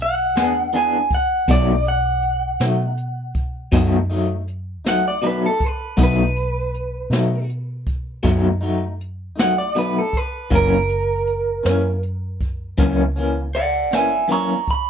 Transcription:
Already playing: B1
0.02 F#5
0.36 E2 B3 D4 G#4, snare, closed hi-hat
0.73 E3 B3 D4 G#4 G#5, closed hi-hat
1.11 F#5, kick, closed hi-hat
1.48 B1 B2 F#3 A3 D#4 D5, kick, closed hi-hat
1.85 F#5, closed hi-hat
2.22 closed hi-hat
2.60 B2 F#3 A3 D#4, snare, closed hi-hat
2.97 closed hi-hat
3.34 kick, closed hi-hat
3.72 F#2 B2 F#3 A3 D#4, kick, closed hi-hat
4.10 F#3 A3 D#4, closed hi-hat
4.48 closed hi-hat
4.85 B1 F#3 A3 D#4 F#5, snare, closed hi-hat
5.08 D5
5.22 B2 F#3 A3 D#4, closed hi-hat
5.27 B4
5.46 A4
5.60 kick, closed hi-hat
5.66 B4
5.97 B1 B2 F#3 A3 D#4, kick, closed hi-hat
6.03 B4
6.36 closed hi-hat
6.74 closed hi-hat
7.10 B2 F#3 A3 D#4, snare, closed hi-hat
7.49 closed hi-hat
7.87 kick, closed hi-hat
8.23 F#2 B2 F#3 A3 D#4, kick, closed hi-hat
8.61 F#3 A3 D#4, closed hi-hat
9.01 closed hi-hat
9.36 B1 F#3 A3 D#4, snare, closed hi-hat
9.40 F#5
9.58 D5
9.75 B2 F#3 A3 D#4 B4, closed hi-hat
9.98 A4
10.13 B4, kick, closed hi-hat
10.50 F#1 F#2 E3 A#3 C#4, kick, closed hi-hat
10.55 A#4
10.89 closed hi-hat
11.27 closed hi-hat
11.63 F#2 E3 A#3 C#4, snare, closed hi-hat
12.03 closed hi-hat
12.41 kick, closed hi-hat
12.78 C#2 F#2 E3 A#3 C#4, kick, closed hi-hat
13.16 E3 A#3 C#4, closed hi-hat
13.54 D5 F#5, closed hi-hat
13.91 F#1 E3 A#3 C#4 E5, snare, closed hi-hat
13.95 G#5
14.28 F#2 E3 A#3 C#4 A#5, closed hi-hat
14.32 C#6
14.67 B5, kick, closed hi-hat

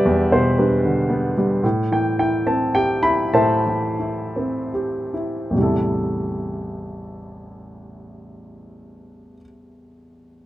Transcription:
Already playing: E2 B2 D3 G3 B3 G4 B4 D5 E5 G5
0.05 E2
0.32 B2 C5
0.58 G3 D4 G4 B4
0.85 D3
1.10 B3
1.38 G3
1.64 A2
1.92 E3 G5
2.19 E4 G5
2.47 C4 A5
2.75 G4 G5
3.03 E4 B5
3.33 A2 C5 E5 A5
3.66 E3
4.00 E4
4.36 C4
4.74 G4
5.14 E4
5.50 A1 E2
5.55 C3 G3
5.60 E4 A4

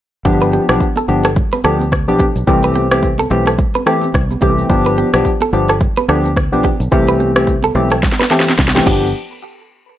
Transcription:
0.25 G1 F3 B3 D4 G4, kick, low conga, shaker
0.41 B4, shaker
0.53 G4, high conga, shaker
0.69 B1 F3 B3 D4 G4, cross-stick, shaker
0.80 kick, shaker
0.96 A4, high conga, shaker
1.08 G1 F3 B3 D4 G4, low conga, shaker
1.25 A4, cross-stick, shaker
1.36 kick, low conga, shaker
1.53 B4, high conga, shaker
1.64 D2 F3 B3 D4 G4 A4, cross-stick, shaker
1.79 high conga, shaker
1.92 kick, cross-stick, shaker
2.08 B1 F3 B3 D4 G4, high conga, shaker
2.19 G4, kick, high conga, shaker
2.36 B1, shaker
2.47 C2 E3 A3 C4 G4, kick, low conga, shaker
2.64 B4, shaker
2.75 G4, high conga, shaker
2.91 E3 A3 C4 G4, cross-stick, shaker
3.03 kick, shaker
3.18 A4, high conga, shaker
3.30 B1 E3 A3 C4 G4, low conga, shaker
3.47 A4, cross-stick, shaker
3.58 kick, low conga, shaker
3.75 B4, high conga, shaker
3.86 E3 A3 C4 G4 A4, cross-stick, shaker
4.02 high conga, shaker
4.14 C2, kick, cross-stick, shaker
4.30 high conga, shaker
4.41 C2 E3 A3 C4 G4, kick, high conga, shaker
4.58 shaker
4.69 G1 F3 B3 D4 G4, kick, low conga, shaker
4.86 B4, shaker
4.97 G4, high conga, shaker
5.13 B1 F3 B3 D4 G4, cross-stick, shaker
5.25 kick, shaker
5.41 A4, high conga, shaker
5.53 G1 F3 B3 D4 G4, low conga, shaker
5.69 A4, cross-stick, shaker
5.80 kick, low conga, shaker
5.97 B4, high conga, shaker
6.08 D2 F3 B3 D4 G4 A4, cross-stick, shaker
6.24 high conga, shaker
6.36 kick, cross-stick, shaker
6.52 B1 F3 B3 D4 G4, high conga, shaker
6.63 G4, kick, high conga, shaker
6.80 B1, shaker
6.91 C2 E3 A3 C4 G4, kick, low conga, shaker
7.08 B4, shaker
7.20 G4, high conga, shaker
7.35 E3 A3 C4 G4, cross-stick, shaker
7.47 kick, shaker
7.63 A4, high conga, shaker
7.75 B1 E3 A3 C4 G4, high conga, low conga, shaker
7.92 A4, cross-stick, shaker
8.03 kick, snare, low conga, shaker
8.12 snare
8.20 B4, snare, high conga, shaker
8.30 E3 A3 C4 G4 A4, snare, shaker
8.40 snare
8.46 snare, high conga, shaker
8.58 C2, kick, snare, shaker
8.68 snare
8.74 E3 A3 C4 G4, snare, high conga, shaker
8.86 G1 F3 B3 D4 G4, kick, crash, high conga

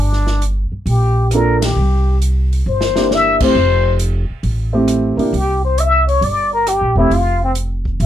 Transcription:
Already playing: G1
0.00 D4
0.13 snare
0.27 snare
0.42 closed hi-hat
0.72 muted upright bass stroke
0.86 A#1 G4, open hi-hat
1.31 A#3 D4 F4 A#4, cross-stick, closed hi-hat
1.36 A4
1.62 G4, snare, ride
1.76 C2
2.22 closed hi-hat
2.53 open hi-hat
2.66 G1 C5
2.81 snare
2.96 A#3 D4 E4 G4, snare
3.11 E5, snare
3.40 A3 C4 E4 G4 C5, kick, crash
3.55 F1
3.99 closed hi-hat
4.30 muted upright bass stroke
4.43 A1, open hi-hat
4.73 A3 C4 E4 G4
4.88 cross-stick, closed hi-hat
5.17 C#2 A#3 D4 E4 G4, open hi-hat
5.33 C2, open hi-hat
5.37 G4
5.65 C5
5.78 E5, closed hi-hat
6.08 C#5, open hi-hat
6.21 G1 D5, open hi-hat
6.53 A#4
6.67 G4, cross-stick, closed hi-hat
6.81 A#1
6.96 E1 A3 C4 E4 G4
7.10 F1 F4, open hi-hat
7.44 C4
7.55 closed hi-hat
7.85 kick
8.00 A1 E5, open hi-hat

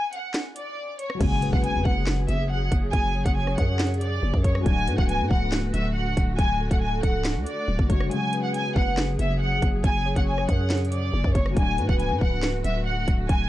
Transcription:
0.13 F#5, closed hi-hat
0.34 snare, clap, closed hi-hat
0.56 D5, closed hi-hat
0.99 C#5, closed hi-hat
1.10 cross-stick
1.15 F#3 G#3
1.21 F#1 C#3 F#3 G#4 G#5, kick, closed hi-hat, crash, impact
1.26 F#4
1.42 B4, closed hi-hat
1.53 F#1 F#5, kick
1.64 G#5, closed hi-hat
1.75 F#2
1.85 F#1 F#5, kick
2.07 snare, clap, closed hi-hat
2.29 F#1 E5, closed hi-hat
2.50 F#5
2.72 F#1, kick, closed hi-hat
2.93 F#1 G#5, kick, closed hi-hat
3.15 C#5
3.26 F#1 F#5, kick, closed hi-hat
3.37 G#5
3.47 cross-stick
3.58 F#2 F#5, kick, closed hi-hat
3.79 snare, clap, closed hi-hat
3.87 closed hi-hat
3.94 closed hi-hat
4.01 D5, closed hi-hat
4.23 F#1
4.34 F#2, kick
4.44 C#5, kick, closed hi-hat
4.55 cross-stick
4.60 F#3 A3
4.66 D1 D3 A3 D4 F#4 G#5, kick, closed hi-hat
4.72 F#4
4.87 A2 B4, closed hi-hat
4.98 C#1 F#5, kick
5.09 G#5, closed hi-hat
5.20 A2
5.30 C#1 F#5, kick
5.52 snare, clap, closed hi-hat
5.74 D1 E5, closed hi-hat
5.95 F#5
6.17 D1, kick, closed hi-hat
6.39 D1 G#5, kick, closed hi-hat
6.60 A4
6.71 D1 F#5, kick, closed hi-hat
6.82 G#5
7.03 C#1 F#5, kick, closed hi-hat
7.24 snare, clap, closed hi-hat
7.36 D2
7.46 D5, closed hi-hat
7.68 D1
7.79 F#1, kick
7.87 F#3 A3 D4 C#5, kick, closed hi-hat
7.93 F#4
8.00 cross-stick
8.05 F#3 G#3
8.11 C#3 F#3 G#4 G#5, closed hi-hat
8.17 F#4
8.33 B4, closed hi-hat
8.43 F#5
8.54 G#5, closed hi-hat
8.76 F#1 F#5, kick
8.97 snare, clap, closed hi-hat
9.19 F#1 E5, closed hi-hat
9.41 F#5
9.62 F#1, kick, closed hi-hat
9.84 F#1 G#5, kick, closed hi-hat
10.05 C#5
10.16 F#1 F#5, kick, closed hi-hat
10.27 G#5
10.38 cross-stick
10.49 F#2 F#5, kick, closed hi-hat
10.70 snare, clap, closed hi-hat
10.77 closed hi-hat
10.85 closed hi-hat
10.92 D5, closed hi-hat
11.13 F#1
11.24 F#2, kick
11.35 F#1 C#5, kick, closed hi-hat
11.46 cross-stick
11.51 F#3 A3
11.56 D1 D3 A3 D4 F#4 G#5, kick, closed hi-hat
11.62 F#4
11.78 A2 B4, closed hi-hat
11.89 C#1 F#5, kick
12.00 G#5, closed hi-hat
12.11 A2
12.21 C#1 F#5, kick
12.42 snare, clap, closed hi-hat
12.64 D1 E5, closed hi-hat
12.85 F#5
13.08 D1, kick, closed hi-hat
13.29 D1 G#5, kick, closed hi-hat

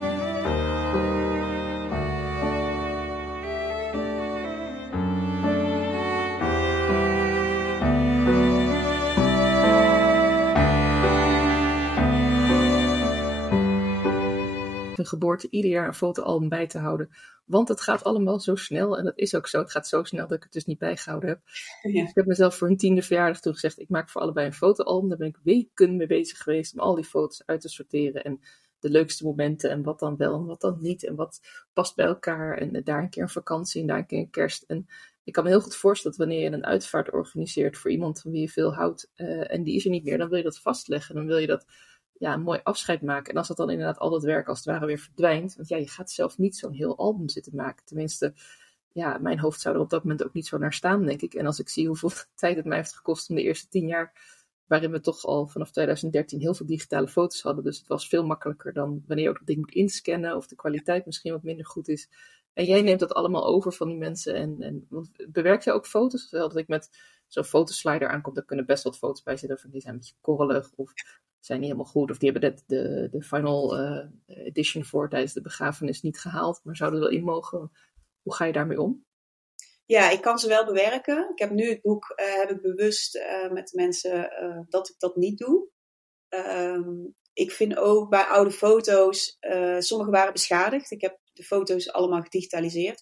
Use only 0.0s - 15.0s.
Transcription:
Already playing: F2 G3 G4 D5
0.00 D4
0.22 E4
0.45 D#2 D#4 C5
0.93 G3 G4 B4 C5
1.43 C5
1.91 D2 F#4 D5
2.41 A3 D4 D5
3.43 G4 E5
3.70 A4
3.93 A3 D4 G4 D5
4.19 F#4
4.44 E4 C5
4.70 C4
4.93 F#2 D4 A4
5.43 A3 D4 D5
5.91 F#4
6.41 E2 G4 C5
6.89 G3 E4 B4 C5
7.36 C5
7.81 D2 B3 D5
8.26 F#3 F#4 B4
8.72 D4
9.17 C2 E4
9.63 A3 E4 C5
10.55 D2 D4 B4
11.02 D4 F#4 G4 B4
11.50 G4
11.97 D2 B3 D5
12.48 D4 F#4 C5
13.01 A3
13.52 G2 G3 B4
14.04 D4 G4 B4

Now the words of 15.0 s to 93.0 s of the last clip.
hun geboorte ieder jaar een fotoalbum bij te houden. Want het gaat allemaal zo snel en dat is ook zo. Het gaat zo snel dat ik het dus niet bijgehouden heb. Ja. Dus ik heb mezelf voor hun tiende verjaardag toen gezegd: ik maak voor allebei een fotoalbum. Daar ben ik weken mee bezig geweest om al die foto's uit te sorteren en de leukste momenten en wat dan wel en wat dan niet en wat past bij elkaar en daar een keer een vakantie en daar een keer een kerst. En ik kan me heel goed voorstellen dat wanneer je een uitvaart organiseert voor iemand van wie je veel houdt uh, en die is er niet meer, dan wil je dat vastleggen. Dan wil je dat ja, een mooi afscheid maken. En als dat dan inderdaad al dat werk als het ware weer verdwijnt, want ja, je gaat zelf niet zo'n heel album zitten maken. Tenminste, ja, mijn hoofd zou er op dat moment ook niet zo naar staan, denk ik. En als ik zie hoeveel tijd het mij heeft gekost om de eerste tien jaar, waarin we toch al vanaf 2013 heel veel digitale foto's hadden. Dus het was veel makkelijker dan wanneer je ook dat ding moet inscannen of de kwaliteit misschien wat minder goed is. En jij neemt dat allemaal over van die mensen. En, en bewerk je ook foto's? Terwijl dat ik met zo'n fotoslider aankom, daar kunnen best wat foto's bij zitten. Van die zijn een beetje korrelig of zijn niet helemaal goed. Of die hebben de, de, de final uh, edition voor tijdens de begrafenis niet gehaald. Maar zouden er wel in mogen. Hoe ga je daarmee om? Ja, ik kan ze wel bewerken. Ik heb nu het boek, uh, heb ik bewust uh, met mensen dat ik dat niet doe. Um, ik vind ook bij oude foto's, sommige waren beschadigd. Ik heb de foto's allemaal gedigitaliseerd.